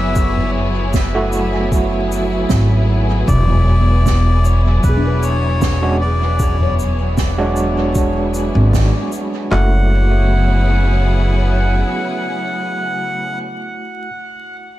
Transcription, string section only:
Already playing: F#3 B3 E4 G#4
9.52 C#3
9.64 F#3
9.76 B3
9.87 E4
9.99 G#4

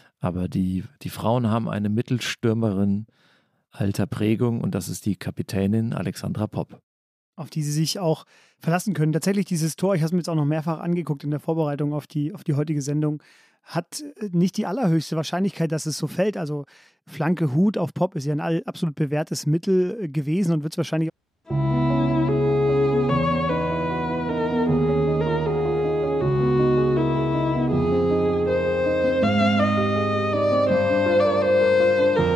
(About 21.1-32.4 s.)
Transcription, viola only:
21.50 E4
22.28 G#4
23.09 C#5
23.49 B4
24.28 A#4
24.69 G#4
25.21 A#4
25.46 G#4
26.21 F#4
26.96 E4
27.71 G#4
28.49 C5
29.23 F5
29.59 D#5
30.33 D5
30.69 C5
31.20 D5
31.41 C5
32.16 A#4

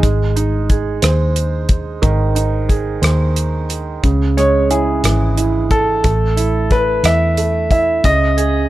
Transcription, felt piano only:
0.03 G#3
0.36 D#4
0.70 G#4
1.02 C5
2.02 D#3
2.35 D#4
2.69 G#4
3.02 C5
4.03 C#3
4.37 G#3
4.70 E4
5.05 E3
5.38 E4
6.04 A3
6.37 E4
6.70 A3
7.04 E4
7.38 A3
7.71 E4
8.04 C#3
8.37 G#4

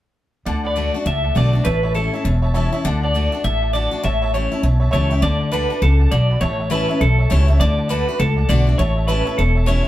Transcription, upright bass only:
0.46 D2
1.06 C#2
1.36 B1
1.66 A1
2.25 E1
2.85 D2
3.44 A1
4.04 A1
4.63 B1
4.93 C#2
5.22 D2
5.82 C#2
6.12 B1
6.41 A1
7.01 B1
7.31 C#2
7.60 D2
8.20 C#2
8.49 B1
8.79 A1
9.38 E1

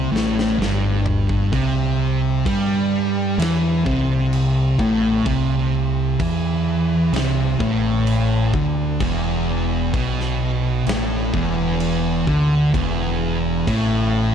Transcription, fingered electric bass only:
0.12 A1
0.59 G1
1.53 C2
2.46 G2
3.38 E2
3.86 C2
4.79 A1
5.26 C2
6.20 E2
7.13 C2
7.60 A1
8.54 D2
9.01 E1
9.93 B1
10.87 A1
11.33 E1
12.28 D2
12.74 E1
13.67 A1

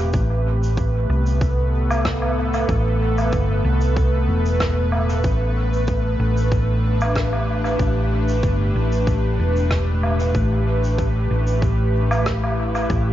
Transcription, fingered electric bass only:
Already playing: E1
0.14 A1
1.10 C2
2.69 A1
3.33 G1
3.65 C2
4.28 E1
5.24 A1
6.19 A1
7.80 A1
8.43 G1
8.76 A1
9.39 E1
10.35 A1
11.31 A1
12.90 A1

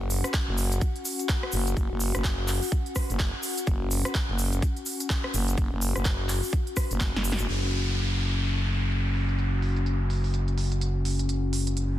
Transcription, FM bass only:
Already playing: F#1
0.48 F#1
1.53 F#1
1.91 F#1
2.15 F#1
3.10 F#1
3.67 F#1
4.29 F#1
5.34 F#1
5.72 F#1
5.96 F#1
6.91 F#1
7.15 F#1
7.38 F#1
7.48 F#1

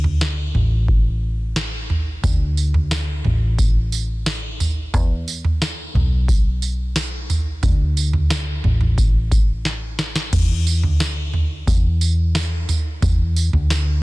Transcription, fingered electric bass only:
Already playing: D2
0.55 A1
2.24 D2
3.25 A1
4.94 E2
5.95 B1
7.63 D2
8.64 A1
10.33 E2
10.84 D2
11.67 E2
13.02 E2
13.53 D2

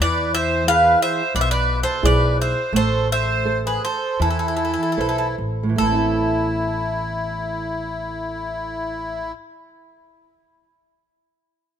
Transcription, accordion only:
0.02 B4
0.35 C5
0.69 B4
1.02 C5
1.35 B4
1.42 C5
1.50 B4
1.83 A4
2.05 B4
2.40 C5
2.75 A4
3.11 C5
3.65 G#4
3.84 A4
4.22 E4
5.80 E4

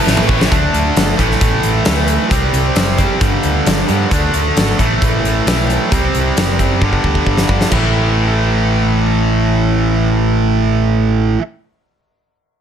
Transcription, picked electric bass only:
0.07 A1
0.29 A1
0.52 D2
0.74 D2
0.96 G1
1.19 A1
1.42 A1
1.64 A1
1.87 D2
2.31 C2
2.53 C2
2.76 F#1
3.21 G1
3.44 D2
3.66 G1
3.89 G2
4.11 D2
4.34 D2
4.57 G#1
4.80 A1
5.02 A1
5.24 A1
5.46 B1
5.92 C2
6.15 C2
6.38 F#1
6.82 G1
7.04 D2
7.27 G1
7.49 G2
7.72 A1

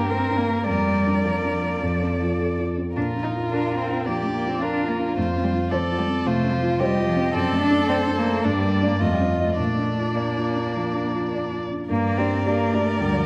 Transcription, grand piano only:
Already playing: G2 A#3 D4
0.11 A#4
0.31 D4
0.49 A#3
0.68 F2
0.88 A#3
1.06 D4
1.25 A#4
1.44 D4
1.64 A#3
1.83 F2
2.02 C4
2.21 F4
2.39 A4
2.59 F4
2.78 C4
2.97 A#2
3.15 D4
3.35 F4
3.52 A#4
3.71 F4
3.90 D4
4.08 F3
4.26 D4
4.45 F4
4.62 A#4
4.81 F4
5.00 D4
5.17 F2
5.36 C4
5.55 F4
5.72 C5
5.91 F4
6.09 C4
6.26 C3
6.44 C4
6.62 F4
6.81 C5
6.98 F4
7.16 C4
7.34 F#2
7.52 A3
7.71 D4
7.89 D5
8.07 D4
8.26 A3
8.44 G2
8.63 A#3
8.82 D4 D5
9.01 F2
9.21 C4
9.40 F4 D#5
9.59 A#2
9.78 D4
9.98 F4
10.17 D5
10.37 F4
10.56 D4
10.76 F3
10.94 D4
11.14 F4
11.33 D5
11.52 F4
11.71 D4
11.90 G2
12.18 D4 G4 D5
12.45 D4 G4 D5
12.73 D4 G4 D5
13.01 D2

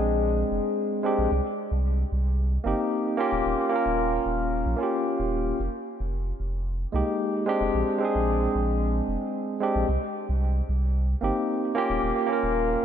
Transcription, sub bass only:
Already playing: A#1
0.51 F1
1.18 A#1
1.32 C2
1.71 C2
2.12 C2
2.66 G1
3.32 D#1
3.46 D#1
3.86 D#1
4.26 D#1
4.66 A#1
5.20 D#1
5.60 F1
6.00 F1
6.40 F1
6.94 C2
7.61 F1
7.74 A#1
8.15 A#1
8.55 A#1
9.08 F1
9.75 A#1
9.89 C2
10.29 C2
10.69 C2
11.23 G1
11.90 D#1
12.03 D#1
12.43 D#1

